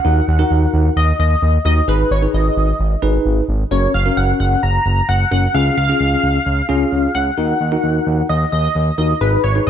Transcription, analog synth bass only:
0.05 D#2
0.28 D#2
0.51 D#2
0.73 D#2
0.96 D#2
1.19 D#2
1.42 D#2
1.65 D#2
1.88 G#1
2.11 G#1
2.34 G#1
2.57 G#1
2.79 G#1
3.02 G#1
3.25 G#1
3.48 G#1
3.71 F#1
3.94 F#1
4.17 F#1
4.40 F#1
4.63 F#1
4.86 F#1
5.09 F#1
5.32 F#1
5.54 C#2
5.77 C#2
6.00 C#2
6.23 C#2
6.46 C#2
6.69 C#2
6.92 C#2
7.15 C#2
7.38 D#2
7.61 D#2
7.83 D#2
8.06 D#2
8.29 D#2
8.52 D#2
8.75 D#2
8.98 D#2
9.21 G#1
9.44 G#1

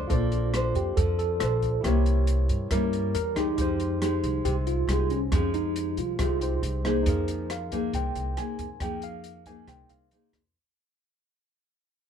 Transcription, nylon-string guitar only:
Already playing: D4 A4 C5
0.09 A#3
0.53 D4 A4 C5
0.97 F3
1.40 D4 A4 C5
1.84 C3 A#3 C#4 E4
2.70 G3 A#3 C#4 E4
3.35 G#3 D#4 G4
3.57 F3
4.01 G#3 D#4 G4
4.46 C3
4.89 G#3 D#4 G4
5.32 F3 G#3 D#4 G4
6.19 C3 G#3 D#4 G4
6.84 A#3 D#4 G#4
7.06 F3
7.72 A#3 D#4 G#4
7.94 C3
8.37 A#3 D#4 G#4
8.81 F3 A#3 D#4 G#4
9.47 A#3 D#4 G#4
9.68 C3
10.12 A#3 D#4 G#4

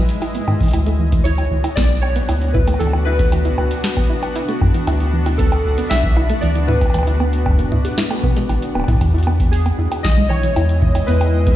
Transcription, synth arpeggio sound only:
0.22 E4
0.35 B3
0.48 D#3
0.61 E3
0.74 E4
0.86 A3
0.99 E3
1.12 E3
1.25 E4
1.51 E3
1.64 E4
1.77 B3
2.16 B3
2.29 E4
2.55 E4
2.68 A3
2.80 E3
2.93 E3
3.06 E4
3.32 E3
3.45 E4
3.58 B3
3.97 B3
4.10 E4
4.36 E4
4.49 A3
4.61 E3
4.74 E3
4.87 E4
5.13 E3
5.26 E4
5.39 B3
5.78 B3
5.91 E4
6.17 E4
6.30 A3
6.43 E3
6.55 E3
6.68 E4
6.94 E3
7.07 E4
7.20 B3
7.59 B3
7.72 E4
7.98 E4
8.11 A3
8.24 B3
8.37 G#3
8.49 E3
8.75 B3
8.88 E4
9.01 E3
9.14 E4
9.27 B3
9.66 B3
9.79 E4
10.05 E3
10.18 G#3
10.30 E3
10.43 E3
10.56 E4
10.82 E3
10.95 E4
11.08 B3
11.47 B3

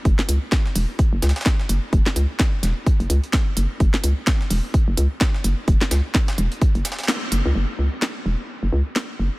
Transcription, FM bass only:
0.05 F#1
0.29 C#2
0.76 E1
1.13 F#1
1.22 C#2
1.69 F#1
1.93 F#1
2.16 C#2
2.63 E1
3.00 F#1
3.10 C#2
3.57 F#1
3.80 F#1
4.04 C#2
4.51 E1
4.88 F#1
4.97 C#2
5.44 F#1
5.68 F#1
5.91 C#2
6.38 E1
6.75 F#1
7.32 F#1
7.46 C#2
7.55 F#1
7.79 C#2
8.26 E1
8.63 F#1
8.72 C#2
9.19 F#1

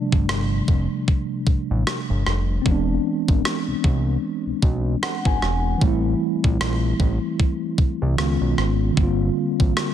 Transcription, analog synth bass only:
0.12 G1
0.29 G1
0.68 F1
1.47 A1
1.71 A1
2.10 G1
2.26 F1
2.66 E1
3.28 G#1
3.68 C2
3.84 C2
4.47 B1
4.63 B1
5.25 G#1
5.42 E1
5.82 A1
6.44 A#1
6.61 A#1
7.00 A1
7.78 C2
8.02 C2
8.18 C#2
8.41 B1
8.58 G#1
8.97 G1
9.60 A1

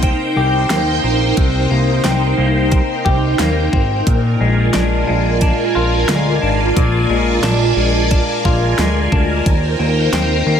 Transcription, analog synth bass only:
Already playing: C2
0.36 C2
0.71 D#2
1.04 A#1
1.37 C2
1.71 C2
2.05 C2
2.38 C2
3.05 C2
3.39 D#2
3.73 G#1
4.07 A#1
4.41 A#1
4.75 A#1
5.09 A#1
5.76 A#1
6.10 D2
6.43 G#1
6.77 A#1
7.10 A#1
7.43 A#1
7.76 A#1
8.45 A#1
8.78 D2
9.12 D2
9.46 D#2
9.80 D#2
10.13 D#2
10.46 D#2

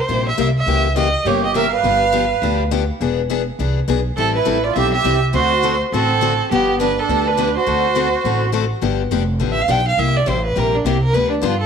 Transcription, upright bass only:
0.09 A#1
0.38 C2
0.67 C#2
1.25 G1
1.83 G1
2.42 D2
3.00 E1
3.59 C2
3.88 B1
4.17 A1
4.46 A1
4.76 B1
5.04 C2
5.34 D2
5.92 A1
6.51 G1
7.08 D2
7.67 D2
8.24 A1
8.82 G1
9.11 F1
9.40 A1
9.68 B1
9.97 C2
10.27 A1
10.56 A#1
10.85 C2
11.13 D2
11.43 G2

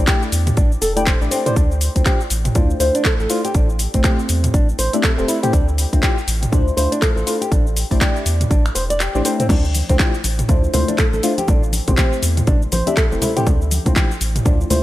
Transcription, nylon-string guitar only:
0.07 G4
0.57 D4
0.82 A4
0.96 D5
1.06 C5
1.21 G4
1.31 C4
1.46 C5
1.56 D4
1.96 C4
2.06 G4
2.55 D4
2.80 C5
2.95 D4
3.05 A4
3.20 A4
3.30 F4
3.45 G4
3.54 D4
3.94 C4
4.04 G4
4.54 D4
4.79 C5
4.94 D4
5.03 A4
5.18 A4
5.28 E4
5.43 G4
5.53 D4
5.93 C4
6.03 G4
6.52 D4
6.77 C5
6.92 D4
7.02 A4
7.16 A4
7.27 F4
7.41 G4
7.52 D4
7.91 C4
8.01 G4
8.50 D4
8.75 C5
8.90 D5
9.00 G4
9.15 C4
9.25 C4
9.40 C4
9.50 D4
9.89 C4
9.99 G4
10.49 D4
10.74 C5
10.89 D4
10.98 A4
11.14 A4
11.23 F4
11.38 G4
11.48 D4
11.88 C4
11.98 G4
12.47 D4
12.72 C5
12.87 D4
12.97 A4
13.12 A4
13.22 E4
13.36 G4
13.47 D4
13.86 C4
13.96 G4
14.45 D4
14.70 C5

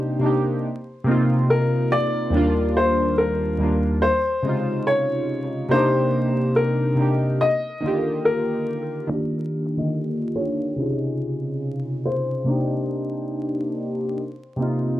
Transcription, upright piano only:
Already playing: C5
1.50 A#4
1.92 D5
2.77 C5
3.18 A#4
4.02 C5
4.87 C#5
5.71 C5
6.56 A#4
7.41 D#5
8.25 A#4
9.09 D5
9.78 D#5
10.36 C#5
12.06 C5

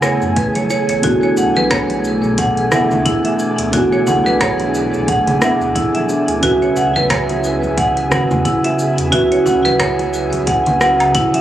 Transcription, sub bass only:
0.02 E1
0.22 F#2
0.89 A1
1.04 B1
1.37 B1
1.56 B1
2.24 B1
2.72 F#1
2.92 D2
3.59 D2
3.73 B1
4.07 B1
4.26 B1
4.93 B1
5.42 F#1
5.61 D2
6.28 D2
6.43 C#2
6.76 C#2
6.96 C#2
7.63 C#2
8.11 G#1
8.30 E2
8.98 E2
9.12 C#2
9.46 C#2
9.65 C#2
10.33 C#2
11.34 G#1

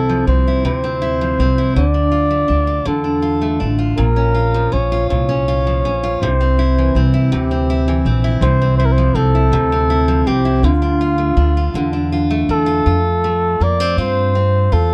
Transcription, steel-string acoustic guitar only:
Already playing: C3 C4 E4
0.09 F3
0.27 C4
0.48 E4
0.65 C3
0.84 C4
1.02 E4
1.21 F3
1.40 C4
1.58 E4
1.76 D3
1.94 D4
2.12 F4
2.31 A3
2.48 D4
2.67 F4
2.85 D3
3.04 D4
3.22 F4
3.41 A3
3.60 D4
3.79 F4
3.98 A#2
4.16 C#4
4.34 F4
4.54 F3
4.72 C#4
4.92 F4
5.10 A#2
5.29 C#4
5.48 F4
5.67 F3
5.85 C#4
6.03 F4
6.23 C3
6.41 C4
6.59 E4
6.78 E3
6.96 C4
7.14 E4
7.32 C3
7.51 C4
7.70 E4
7.88 E3
8.06 C4
8.24 E4
8.42 C3
8.62 C4
8.80 E4
8.98 F3
9.15 C4
9.35 E4
9.53 C3
9.72 C4
9.90 E4
10.08 F3
10.27 C4
10.45 E4
10.64 D3
10.82 D4
11.01 F4
11.18 A3
11.37 D4
11.57 F4
11.75 D3
11.93 D4
12.12 F4
12.30 A3
12.49 D4
12.66 F4
12.86 F4
13.24 A3
13.61 A#3
13.80 C4
13.98 F4
14.35 C4
14.72 F4

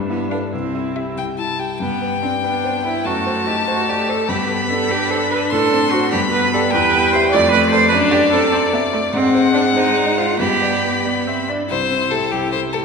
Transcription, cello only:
0.08 B3
0.30 D4
0.51 C4
1.80 B3
2.22 C4
2.44 D4
2.85 E4
3.06 F#4
3.48 G4
3.69 F#4
3.89 G4
4.10 A4
4.28 G4
4.69 A4
4.91 G4
5.10 A4
5.31 B4
5.51 A4
5.92 F#4
6.12 G4
6.32 B4
6.53 A4
6.72 B4
7.13 C5
7.32 D5
7.51 B4
7.70 C5
7.89 B4
8.11 G4
8.31 A4
9.13 C4
9.53 D4
9.75 D#4
10.18 F4
10.40 G4
11.71 C3
12.13 A2
12.34 G2
12.56 C3
12.75 A2

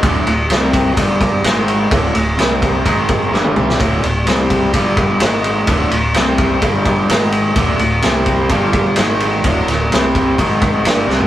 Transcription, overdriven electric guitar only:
0.03 D2 A2 D3
0.27 D2 A2
0.51 C3 G3 C4
0.97 G2 D3 G3
1.44 G#2 D#3 G#3
1.91 D2 A2 D3
2.14 D2 A2
2.38 C3 G3 C4
2.84 G#2 D#3 G#3
3.31 G2 D3 G3
3.54 C3 G3 C4
3.78 D2 A2 D3
4.02 D2 A2
4.25 C3 G3 C4
4.72 G2 D3 G3
5.20 G#2 D#3 G#3
5.66 D2 A2 D3
5.91 D2 A2
6.13 C3 G3 C4
6.61 G2 D3 G3
7.09 G#2 D#3 G#3
7.55 D2 A2 D3
7.80 D2 A2
8.02 C3 G3 C4
8.50 G2 D3 G3
8.96 G#2 D#3 G#3
9.44 D2 A2 D3
9.69 D2 A2
9.91 C3 G3 C4
10.38 G#2 D#3 G#3
10.85 G2 D3 G3
11.07 C3 G3 C4

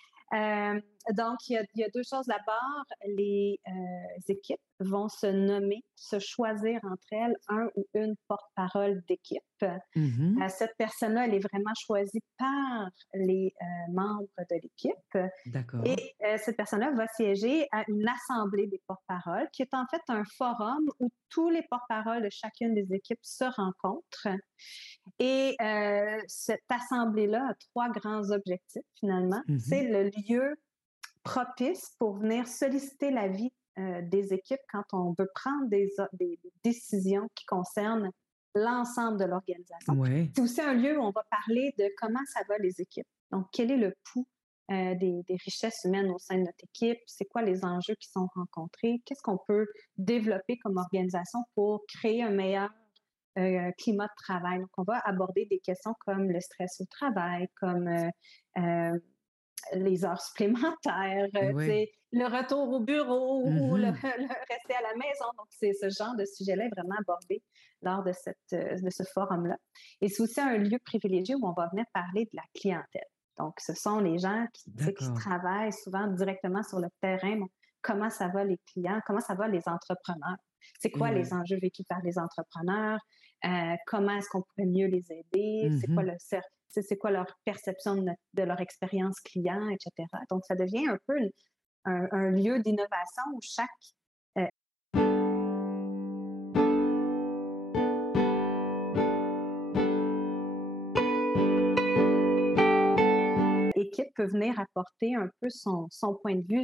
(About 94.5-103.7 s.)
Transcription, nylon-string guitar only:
94.94 G3 B3 D4
94.98 A4
96.54 G3 B3 D4 A4
97.75 B3 D4 A4
98.15 G3 B3 D4 A4
98.95 G3 B3 D4 A4
99.75 G3 B3 D4 A4
100.95 B3 D4 A4
101.35 G3 B3 D4 A4
101.96 G3 B3 D4 A4
102.55 G3 B3 D4 A4
102.96 G3 B3 D4 A4
103.36 G3 B3 D4 A4

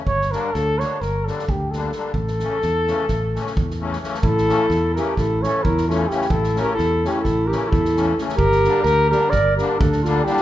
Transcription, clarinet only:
4.23 E4
4.97 G4
5.18 E4
5.44 A4
5.64 E4
5.88 F4
6.08 E4
6.30 E4
6.61 G4
6.75 E4
7.07 E4
7.22 E4
7.48 G4
7.68 E4
8.37 G4
8.83 G4
9.11 G4
9.31 A#4
9.56 G4
9.79 D4
10.03 F4
10.25 E4

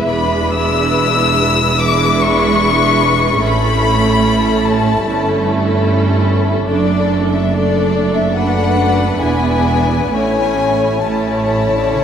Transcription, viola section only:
0.11 G#3 D4
1.80 G#3 D4
3.41 A3 C#4
5.05 A3 C#4
6.68 A3 D4
7.51 A3 D4
8.35 A3 D4
9.22 B3 D4
10.12 A3 C#4
11.03 A3 C#4

